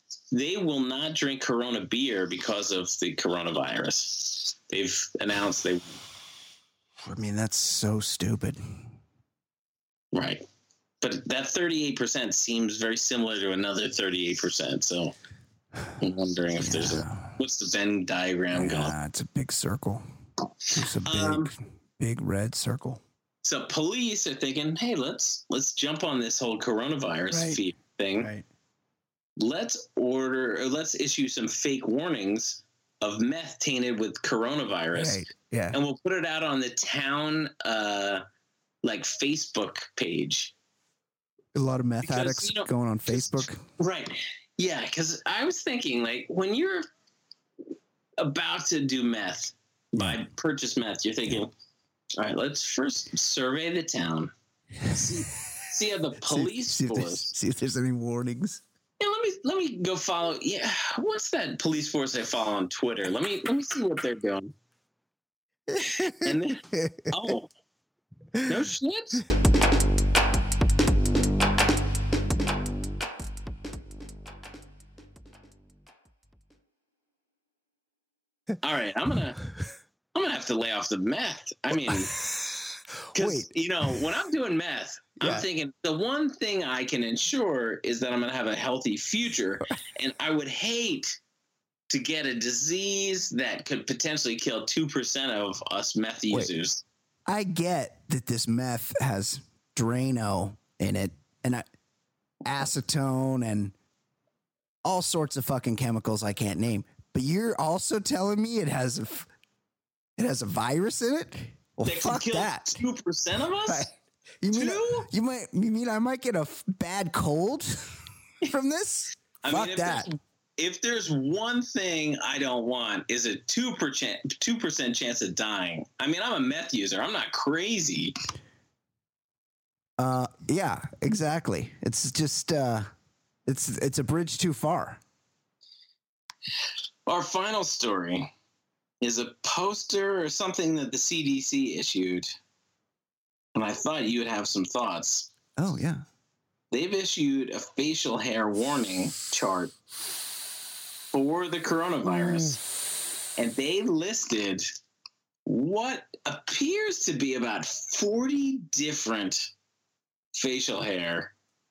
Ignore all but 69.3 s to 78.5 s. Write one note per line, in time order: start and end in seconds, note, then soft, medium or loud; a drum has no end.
69.30 69.43 G1 medium
69.45 70.15 G1 medium
69.45 kick loud
69.45 closed hi-hat medium
69.54 snare soft
69.62 clap medium
69.62 closed hi-hat medium
69.72 snare soft
69.80 closed hi-hat medium
69.98 closed hi-hat medium
70.16 70.68 G1 medium
70.16 clap loud
70.16 closed hi-hat medium
70.34 kick medium
70.34 closed hi-hat medium
70.52 closed hi-hat medium
70.61 kick loud
70.69 70.86 G1 medium
70.69 closed hi-hat soft
70.79 snare medium
70.87 71.58 G1 medium
70.87 kick loud
70.87 closed hi-hat medium
71.06 closed hi-hat medium
71.15 snare soft
71.23 closed hi-hat medium
71.41 clap medium
71.41 closed hi-hat medium
71.59 72.29 G1 medium
71.59 clap loud
71.59 closed hi-hat medium
71.69 snare medium
71.77 closed hi-hat medium
71.95 closed hi-hat medium
72.13 snare soft
72.30 73.00 G1 medium
72.30 kick loud
72.30 closed hi-hat medium
72.40 snare soft
72.48 clap medium
72.48 closed hi-hat medium
72.66 closed hi-hat medium
72.84 closed hi-hat medium
73.02 clap loud
73.02 closed hi-hat medium
73.20 73.72 G1 medium
73.20 kick medium
73.20 closed hi-hat medium
73.22 closed hi-hat soft
73.24 closed hi-hat soft
73.27 closed hi-hat soft
73.37 closed hi-hat medium
73.47 kick loud
73.65 snare medium
73.73 74.43 G1 loud
73.73 kick loud
73.73 closed hi-hat medium
73.91 closed hi-hat medium
74.00 snare soft
74.09 closed hi-hat medium
74.27 clap medium
74.27 closed hi-hat medium
74.44 75.15 G1 medium
74.44 clap loud
74.44 closed hi-hat medium
74.54 snare medium
74.62 closed hi-hat medium
74.80 closed hi-hat medium
74.98 snare medium
75.16 75.86 G1 medium
75.16 kick loud
75.16 closed hi-hat medium
75.26 snare soft
75.34 clap medium
75.34 closed hi-hat medium
75.43 snare soft
75.52 closed hi-hat medium
75.70 closed hi-hat medium
75.88 clap loud
75.88 closed hi-hat medium
76.05 kick medium
76.05 closed hi-hat medium
76.23 76.57 G1 loud
76.23 closed hi-hat medium
76.33 kick loud
76.41 closed hi-hat soft
76.50 snare medium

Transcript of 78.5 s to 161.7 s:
All right, I'm gonna I'm gonna have to lay off the meth. I mean. Because Wait. you know, when I'm doing meth, Yeah. I'm thinking the one thing I can ensure is that I'm going to have a healthy future, and I would hate to get a disease that could potentially kill two percent of us meth users. I get that this meth has Drano in it and I, acetone and all sorts of fucking chemicals I can't name. But you're also telling me it has a f- it has a virus in it? Well, that fuck kill that. two percent of us. Right. You mean Two? you might you mean I might get a f- bad cold from this? I fuck mean, if that. There's, if there's one thing I don't want is a two percent two percent chance of dying. I mean, I'm a meth user. I'm not crazy. Uh, yeah, exactly. It's just uh, it's it's a bridge too far. Our final story is a poster or something that the CDC issued. And I thought you would have some thoughts. Oh yeah. They've issued a facial hair warning chart for the coronavirus. And they listed what appears to be about 40 different facial hair